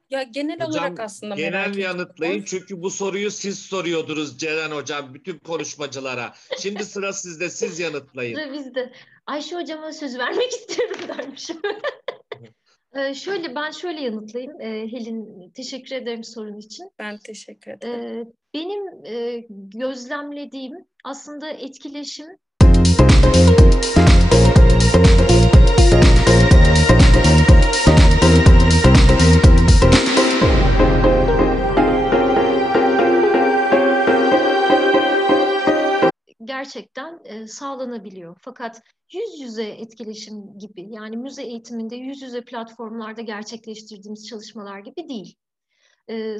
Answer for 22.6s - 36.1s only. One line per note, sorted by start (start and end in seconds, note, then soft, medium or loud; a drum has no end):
22.61 22.90 F2 loud
22.61 22.79 C4 medium
22.61 22.79 D#4 medium
22.61 22.79 F4 medium
22.61 22.79 G#4 medium
22.61 30.42 A#4 medium
22.61 22.79 C5 medium
22.61 30.42 A#5 medium
22.61 kick loud
22.61 closed hi-hat medium
22.74 closed hi-hat soft
22.85 open hi-hat loud
22.99 23.27 C2 loud
22.99 23.15 C4 medium
22.99 23.15 D#4 medium
22.99 23.15 F4 medium
22.99 23.15 G#4 medium
22.99 23.15 C5 medium
22.99 closed hi-hat soft
23.09 kick loud
23.09 snare loud
23.09 closed hi-hat medium
23.23 23.40 C4 medium
23.23 23.40 D#4 medium
23.23 23.40 F4 medium
23.23 23.40 G#4 medium
23.23 23.40 C5 medium
23.23 23.39 C5 medium
23.23 closed hi-hat soft
23.34 23.50 F2 medium
23.34 open hi-hat loud
23.48 23.63 A#4 medium
23.48 closed hi-hat soft
23.58 23.67 F2 medium
23.58 23.70 C4 medium
23.58 23.70 D#4 medium
23.58 23.70 F4 medium
23.58 23.70 G#4 medium
23.58 23.70 C5 medium
23.58 kick loud
23.58 closed hi-hat medium
23.72 closed hi-hat soft
23.83 open hi-hat loud
23.96 24.25 F2 medium
23.96 24.13 C4 medium
23.96 24.13 D#4 medium
23.96 24.13 F4 medium
23.96 24.13 G#4 medium
23.96 24.13 F5 medium
23.96 snare soft
23.96 closed hi-hat soft
24.07 kick loud
24.07 snare loud
24.07 closed hi-hat medium
24.21 closed hi-hat soft
24.31 24.47 A#1 medium
24.31 24.50 C#4 medium
24.31 24.50 F4 medium
24.31 24.50 G#4 medium
24.31 24.50 A#4 medium
24.31 24.40 A#4 medium
24.31 24.50 C5 medium
24.31 open hi-hat loud
24.45 24.52 A#4 medium
24.45 closed hi-hat soft
24.56 24.85 A#1 loud
24.56 24.74 C#4 medium
24.56 24.74 F4 medium
24.56 24.74 G#4 medium
24.56 24.74 A#4 medium
24.56 24.74 C5 medium
24.56 kick loud
24.56 closed hi-hat medium
24.70 closed hi-hat soft
24.80 open hi-hat loud
24.94 25.22 F2 medium
24.94 25.10 C#4 medium
24.94 25.10 F4 medium
24.94 25.10 G#4 medium
24.94 25.10 A#4 medium
24.94 25.09 A#4 medium
24.94 25.10 C5 medium
24.94 closed hi-hat soft
25.05 kick loud
25.05 snare loud
25.05 closed hi-hat medium
25.18 25.35 C#4 medium
25.18 25.35 F4 medium
25.18 25.35 G#4 medium
25.18 25.35 A#4 medium
25.18 25.35 C5 medium
25.18 closed hi-hat soft
25.29 25.45 A#1 medium
25.29 25.46 F4 medium
25.29 open hi-hat loud
25.43 closed hi-hat soft
25.53 25.62 A#1 medium
25.53 25.66 C#4 medium
25.53 25.66 F4 medium
25.53 25.66 G#4 medium
25.53 25.66 A#4 medium
25.53 25.66 C5 medium
25.53 kick loud
25.53 closed hi-hat medium
25.67 closed hi-hat soft
25.78 26.16 F4 medium
25.78 kick medium
25.78 open hi-hat loud
25.91 26.20 A#1 medium
25.91 26.08 C#4 medium
25.91 26.08 F4 medium
25.91 26.08 G#4 medium
25.91 26.08 A#4 medium
25.91 26.08 D#5 loud
25.91 closed hi-hat soft
26.02 kick loud
26.02 snare loud
26.02 closed hi-hat medium
26.16 snare soft
26.16 closed hi-hat soft
26.27 26.43 A#1 medium
26.27 26.45 C#4 medium
26.27 26.45 F4 medium
26.27 26.45 G#4 medium
26.27 26.45 A#4 medium
26.27 26.45 C5 loud
26.27 open hi-hat loud
26.40 closed hi-hat soft
26.51 26.81 D#2 loud
26.51 26.69 C#4 medium
26.51 26.69 D#4 medium
26.51 26.69 F4 medium
26.51 26.69 G4 medium
26.51 26.69 C5 medium
26.51 kick loud
26.51 closed hi-hat medium
26.65 closed hi-hat soft
26.76 open hi-hat medium
26.89 27.18 A#1 loud
26.89 27.06 C#4 medium
26.89 27.06 D#4 medium
26.89 27.06 F4 medium
26.89 27.06 G4 medium
26.89 27.06 C5 loud
26.89 closed hi-hat soft
27.00 kick loud
27.00 snare loud
27.00 closed hi-hat medium
27.13 27.30 C#4 medium
27.13 27.30 D#4 medium
27.13 27.30 F4 medium
27.13 27.30 G4 medium
27.13 27.30 C5 medium
27.13 closed hi-hat soft
27.24 27.40 D#2 loud
27.24 open hi-hat loud
27.38 closed hi-hat soft
27.48 27.57 D#2 medium
27.48 27.61 C#4 medium
27.48 27.61 D#4 medium
27.48 27.61 F4 medium
27.48 27.61 G4 medium
27.48 27.61 C5 medium
27.48 kick loud
27.48 closed hi-hat medium
27.62 closed hi-hat soft
27.73 open hi-hat loud
27.87 28.15 D#2 medium
27.87 28.03 C#4 medium
27.87 28.03 D#4 medium
27.87 28.03 F4 medium
27.87 28.03 G4 medium
27.87 28.03 D#5 loud
27.87 snare soft
27.87 closed hi-hat soft
27.97 kick loud
27.97 snare loud
27.97 closed hi-hat medium
28.11 closed hi-hat soft
28.22 28.38 E2 medium
28.22 28.40 C4 medium
28.22 28.40 E4 medium
28.22 28.40 G4 medium
28.22 28.40 A#4 medium
28.22 28.40 C5 medium
28.22 open hi-hat medium
28.35 closed hi-hat soft
28.46 28.76 E2 loud
28.46 28.64 C4 medium
28.46 28.64 E4 medium
28.46 28.64 G4 medium
28.46 28.64 A#4 medium
28.46 28.64 C5 medium
28.46 kick loud
28.46 closed hi-hat medium
28.60 closed hi-hat soft
28.71 open hi-hat medium
28.84 29.13 C2 loud
28.84 29.01 C4 medium
28.84 29.01 E4 medium
28.84 29.01 G4 medium
28.84 29.01 A#4 medium
28.84 29.01 C5 loud
28.84 closed hi-hat soft
28.95 kick loud
28.95 snare loud
28.95 closed hi-hat medium
29.09 29.25 C4 medium
29.09 29.25 E4 medium
29.09 29.25 G4 medium
29.09 29.25 A#4 medium
29.09 29.25 C5 medium
29.09 closed hi-hat soft
29.19 29.35 E2 loud
29.19 open hi-hat loud
29.33 closed hi-hat soft
29.44 29.73 E2 loud
29.44 29.56 C4 medium
29.44 29.56 E4 medium
29.44 29.56 G4 medium
29.44 29.56 A#4 medium
29.44 29.56 C5 medium
29.44 kick loud
29.44 closed hi-hat medium
29.58 closed hi-hat soft
29.68 kick medium
29.68 open hi-hat loud
29.82 29.92 E1 loud
29.82 29.98 C4 medium
29.82 29.98 E4 medium
29.82 29.98 G4 medium
29.82 29.98 A#4 medium
29.82 29.98 C5 loud
29.82 closed hi-hat soft
29.93 snare loud
29.93 closed hi-hat medium
30.06 snare soft
30.06 closed hi-hat soft
30.17 30.35 C4 medium
30.17 30.35 E4 medium
30.17 30.35 G4 medium
30.17 30.35 A#4 medium
30.17 30.35 C5 loud
30.17 open hi-hat loud
30.31 closed hi-hat soft
30.41 30.59 C4 medium
30.41 30.60 D#4 medium
30.41 30.59 F4 medium
30.41 36.11 G4 medium
30.41 30.60 G#4 medium
30.41 30.59 C5 medium
30.41 36.11 G5 medium
30.41 impact medium
30.79 30.96 C4 medium
30.79 30.96 D#4 medium
30.79 30.96 F4 medium
30.79 30.96 G#4 medium
30.79 30.96 C5 medium
31.04 31.20 C4 medium
31.04 31.20 D#4 medium
31.04 31.20 F4 medium
31.04 31.20 G#4 medium
31.04 31.19 C5 medium
31.04 31.20 C5 medium
31.28 31.44 A#4 medium
31.39 31.51 C4 medium
31.39 31.51 D#4 medium
31.39 31.51 F4 medium
31.39 31.51 G#4 medium
31.39 31.51 C5 medium
31.77 31.93 C4 medium
31.77 31.93 D#4 medium
31.77 31.93 F4 medium
31.77 31.84 G#4 medium
31.77 31.93 G#4 medium
31.77 31.93 F5 medium
31.88 31.96 G#4 medium
32.12 32.30 C4 medium
32.12 32.30 C#4 medium
32.12 32.30 F4 medium
32.12 32.30 G#4 medium
32.12 32.30 A#4 medium
32.36 32.55 C4 medium
32.36 32.55 C#4 medium
32.36 32.55 F4 medium
32.36 32.55 G#4 medium
32.36 32.55 A#4 medium
32.74 32.91 C4 medium
32.74 32.91 C#4 medium
32.74 32.91 F4 medium
32.74 32.91 G#4 medium
32.74 32.91 A#4 medium
32.99 33.15 C4 medium
32.99 33.15 C#4 medium
32.99 33.20 F4 medium
32.99 33.15 F4 medium
32.99 33.15 G#4 medium
32.99 33.15 A#4 medium
33.23 33.30 G#4 medium
33.34 33.46 C4 medium
33.34 33.46 C#4 medium
33.34 33.46 F4 medium
33.34 33.46 G#4 medium
33.34 33.43 G#4 medium
33.34 33.46 A#4 medium
33.72 33.88 C4 medium
33.72 33.88 C#4 medium
33.72 33.88 F4 medium
33.72 33.88 G#4 medium
33.72 33.88 C#5 medium
34.07 34.25 C4 medium
34.07 34.25 C#4 medium
34.07 34.25 F4 medium
34.07 34.25 G#4 medium
34.07 34.25 A#4 medium
34.31 34.50 C#4 medium
34.31 34.50 D#4 medium
34.31 34.50 F4 medium
34.31 34.50 G4 medium
34.31 34.50 C5 medium
34.70 34.86 C#4 medium
34.70 34.86 D#4 medium
34.70 34.86 F4 medium
34.70 34.86 G4 medium
34.70 34.86 C5 medium
34.94 35.10 C#4 medium
34.94 35.10 D#4 medium
34.94 35.10 F4 medium
34.94 35.10 G4 medium
34.94 35.10 C5 medium
35.29 35.41 C#4 medium
35.29 35.41 D#4 medium
35.29 35.41 F4 medium
35.29 35.41 G4 medium
35.29 35.41 C5 medium
35.67 35.84 C#4 medium
35.67 35.84 D#4 medium
35.67 35.84 F4 medium
35.67 35.84 G4 medium
35.67 35.84 D#5 medium
36.02 36.11 E3 medium
36.02 36.11 C4 medium
36.02 36.11 E4 medium
36.02 36.11 G4 medium
36.02 36.11 A#4 medium
36.02 36.11 C5 medium